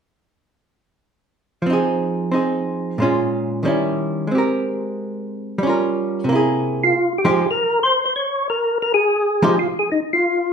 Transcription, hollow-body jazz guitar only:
1.62 2.96 F3 soft
1.66 2.30 C4 soft
1.66 2.32 D#4 medium
1.73 2.33 G#4 medium
2.32 2.98 C4 soft
2.32 2.99 D#4 soft
2.32 2.99 G#4 soft
2.98 3.64 A#2 soft
2.98 3.64 G#3 soft
2.98 3.64 C#4 medium
3.03 3.66 F4 medium
3.63 4.29 D#3 soft
3.63 4.27 G3 soft
3.63 4.31 C#4 soft
3.67 4.32 E4 soft
4.27 5.58 G#3 soft
4.31 5.62 C4 soft
4.31 5.64 G4 soft
4.38 5.66 A#4 medium
5.58 6.26 G3 soft
5.63 6.28 C#4 medium
5.63 6.30 F4 medium
5.69 6.31 A#4 soft
6.24 6.92 C3 soft
6.29 6.94 A#3 medium
6.29 6.96 E4 medium
6.35 6.97 G#4 medium
7.25 7.44 F3 medium
7.25 7.44 G#3 medium
7.25 7.45 D#4 medium
7.25 7.45 G4 medium
9.42 9.54 F3 medium
9.42 9.54 G#3 medium
9.42 9.54 D#4 medium
9.42 9.55 G4 medium

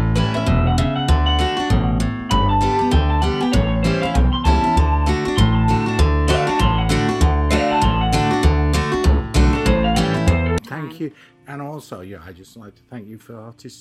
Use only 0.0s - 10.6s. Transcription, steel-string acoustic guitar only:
0.00 0.45 A2 medium
0.15 0.34 E3 medium
0.15 0.34 G3 medium
0.15 0.34 C#4 medium
0.15 0.33 E4 medium
0.34 0.47 C#4 medium
0.34 0.46 E4 medium
0.46 0.76 B2 medium
0.78 1.07 C#3 medium
1.08 1.37 D3 medium
1.39 1.56 D3 medium
1.39 1.57 A3 medium
1.39 1.57 D4 medium
1.39 1.55 F#4 medium
1.57 1.70 D4 soft
1.57 1.69 F#4 medium
1.70 1.99 B2 medium
2.00 2.29 A2 medium
2.31 2.90 G2 medium
2.61 2.79 D3 medium
2.61 2.79 G3 medium
2.61 2.80 B3 medium
2.61 2.78 G4 medium
2.79 2.92 B3 soft
2.79 2.91 G4 medium
2.91 3.21 D3 medium
3.22 3.40 D3 medium
3.22 3.41 G3 medium
3.22 3.41 B3 medium
3.22 3.39 G4 medium
3.41 3.53 B3 soft
3.41 3.53 G4 medium
3.53 4.12 A2 medium
3.84 4.02 E3 medium
3.84 4.02 G3 medium
3.84 4.03 C#4 medium
3.84 4.02 E4 medium
4.03 4.16 C#4 medium
4.03 4.14 E4 medium
4.15 4.74 E2 medium
4.45 4.63 E3 medium
4.45 4.64 G3 medium
4.45 4.64 C#4 medium
4.45 4.62 E4 medium
4.64 4.77 C#4 soft
4.64 4.75 E4 medium
4.77 5.05 D3 medium
5.06 5.24 D3 medium
5.06 5.25 A3 medium
5.06 5.25 D4 medium
5.06 5.24 F#4 medium
5.25 5.38 D4 medium
5.25 5.37 F#4 medium
5.38 5.97 A2 medium
5.68 5.86 D3 medium
5.68 5.86 A3 medium
5.68 5.87 D4 medium
5.68 5.85 F#4 medium
5.86 5.99 D4 soft
5.86 5.98 F#4 medium
5.99 6.27 D3 loud
6.28 6.47 D3 medium
6.28 6.47 A3 medium
6.28 6.47 D4 loud
6.28 6.46 F#4 loud
6.47 6.60 D4 medium
6.47 6.59 F#4 medium
6.59 7.18 A2 medium
6.89 7.08 D3 medium
6.89 7.08 A3 medium
6.89 7.09 D4 loud
6.89 7.07 F#4 loud
7.09 7.22 D4 soft
7.09 7.20 F#4 medium
7.21 7.49 D3 medium
7.51 7.81 D3 medium
7.51 7.81 A3 medium
7.51 7.82 D4 loud
7.51 7.82 F#4 loud
7.82 8.41 A2 medium
8.12 8.31 D3 medium
8.12 8.31 A3 medium
8.12 8.31 D4 loud
8.12 8.30 F#4 loud
8.31 8.44 D4 medium
8.31 8.43 F#4 medium
8.43 8.72 D3 loud
8.73 8.92 D3 medium
8.73 8.92 A3 loud
8.73 8.92 D4 medium
8.73 8.91 F#4 loud
8.92 9.05 D4 soft
8.92 9.04 F#4 medium
9.04 9.63 A2 medium
9.34 9.53 D3 medium
9.34 9.53 A3 medium
9.34 9.53 D4 medium
9.34 9.52 F#4 loud
9.53 9.66 D4 soft
9.53 9.65 F#4 medium
9.66 10.25 A2 medium
9.96 10.14 E3 loud
9.96 10.15 G3 loud
9.96 10.15 C#4 loud
9.96 10.13 E4 medium
10.14 10.27 C#4 medium
10.14 10.26 E4 medium
10.28 10.58 E2 medium

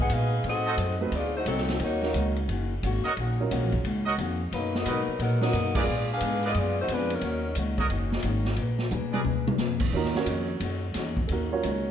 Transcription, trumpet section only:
0.66 0.74 F#4 medium
0.66 0.74 A4 medium
0.66 0.74 C5 medium
0.66 0.74 D#5 medium
3.04 3.12 F#4 medium
3.04 3.12 A#4 medium
3.04 3.12 C#5 medium
3.04 3.12 D#5 loud
4.05 4.13 F#4 medium
4.05 4.14 A#4 medium
4.05 4.13 C#5 medium
4.05 4.14 D#5 medium
4.84 5.00 F#4 medium
4.84 5.00 A#4 medium
4.84 4.99 B4 medium
4.84 5.00 D#5 medium
5.75 5.83 G#4 medium
5.75 5.83 A#4 medium
5.75 5.83 B4 medium
5.75 5.83 D5 medium
6.43 6.51 G#4 medium
6.43 6.51 A#4 medium
6.43 6.51 B4 medium
6.43 6.52 D5 medium
7.78 7.86 F#4 medium
7.78 7.86 A#4 medium
7.78 7.86 C#5 medium
7.78 7.86 D#5 medium
9.12 9.21 G#4 medium
9.12 9.21 A#4 medium
9.12 9.21 B4 medium
9.12 9.21 D5 medium

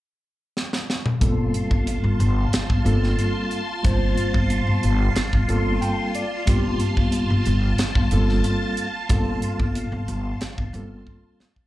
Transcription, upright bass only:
1.21 1.49 G1 medium
1.71 1.98 G1 medium
2.04 2.17 G1 medium
2.20 2.47 G1 medium
2.53 muted upright bass stroke soft
2.69 2.83 G1 medium
2.85 3.13 G1 medium
3.85 4.12 G1 medium
4.34 4.61 G1 medium
4.67 4.80 G1 medium
4.84 5.11 G1 medium
5.17 muted upright bass stroke soft
5.33 5.46 G1 medium
5.48 5.76 G1 medium
6.47 6.75 G1 medium
6.97 7.24 G1 medium
7.30 7.43 G1 medium
7.47 7.73 G1 medium
7.79 muted upright bass stroke soft
7.95 8.09 G1 medium
8.12 8.39 G1 medium
9.10 9.37 G1 medium
9.59 9.86 G1 medium
9.92 10.05 G1 medium
10.08 10.35 G1 medium
10.40 muted upright bass stroke soft
10.58 10.71 G1 medium
10.73 11.00 G1 medium

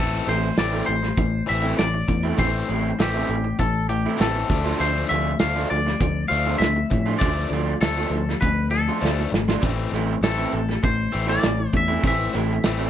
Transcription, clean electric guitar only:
0.00 0.29 A4 medium
0.29 0.56 C5 medium
0.59 0.86 D5 medium
0.86 1.48 C5 medium
1.49 1.78 E5 medium
1.79 2.39 D5 medium
2.39 3.01 C5 medium
3.01 3.59 G4 medium
3.60 3.89 A4 medium
3.89 4.20 G4 medium
4.22 4.83 A4 medium
4.81 5.09 C5 medium
5.09 5.39 E5 medium
5.40 5.70 F5 medium
5.70 6.28 D5 medium
6.28 6.58 F5 medium
6.59 7.18 E5 medium
7.19 7.81 D5 medium
7.81 8.40 A4 medium
8.41 8.71 B4 medium
8.71 9.28 A4 medium
10.24 10.84 A4 medium
10.84 11.26 C5 medium
11.29 11.76 D5 medium
11.77 12.06 E5 medium
12.07 12.90 E5 medium

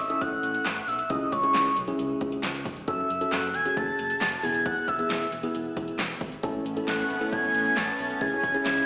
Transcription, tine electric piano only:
0.10 0.64 C#4 medium
0.10 0.64 E4 medium
0.10 0.64 A4 medium
1.10 1.30 C#4 medium
1.10 1.30 E4 medium
1.10 1.30 G#4 medium
1.43 1.70 C#4 medium
1.43 1.70 E4 medium
1.43 1.70 G#4 medium
1.88 2.42 C#4 medium
1.88 2.42 E4 medium
1.88 2.42 G#4 loud
2.88 3.08 C#4 medium
2.88 3.08 F#4 medium
2.88 3.08 A4 medium
3.21 3.48 C#4 medium
3.21 3.48 F#4 medium
3.21 3.48 A4 medium
3.66 4.19 C#4 medium
3.66 4.19 F#4 medium
3.66 4.19 G#4 medium
4.43 4.88 B3 medium
4.43 4.88 E4 medium
4.43 4.88 G#4 medium
4.99 5.26 B3 medium
4.99 5.26 E4 medium
4.99 5.26 G#4 medium
5.43 5.97 B3 medium
5.43 5.97 E4 medium
5.43 5.97 G#4 loud
6.43 6.63 C#4 medium
6.43 6.63 E4 medium
6.43 6.63 A4 loud
6.77 7.04 C#4 medium
6.77 7.04 E4 medium
6.77 7.04 A4 medium
7.21 7.75 C#4 medium
7.21 7.75 E4 medium
7.21 7.75 A4 medium
8.21 8.41 C#4 medium
8.21 8.41 E4 medium
8.21 8.41 G#4 medium
8.54 8.81 C#4 medium
8.54 8.81 E4 medium
8.54 8.81 G#4 medium

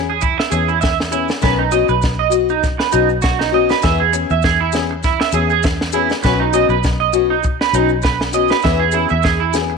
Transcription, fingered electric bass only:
0.00 0.38 E2 medium
0.52 1.30 E2 medium
1.43 1.83 B1 medium
1.89 2.79 B1 medium
2.94 3.72 B1 medium
3.84 4.24 E2 medium
4.30 5.20 E2 medium
5.33 6.11 E2 medium
6.24 6.64 B1 medium
6.69 7.60 B1 medium
7.73 8.52 B1 medium
8.65 9.05 E2 medium
9.11 9.77 E2 medium

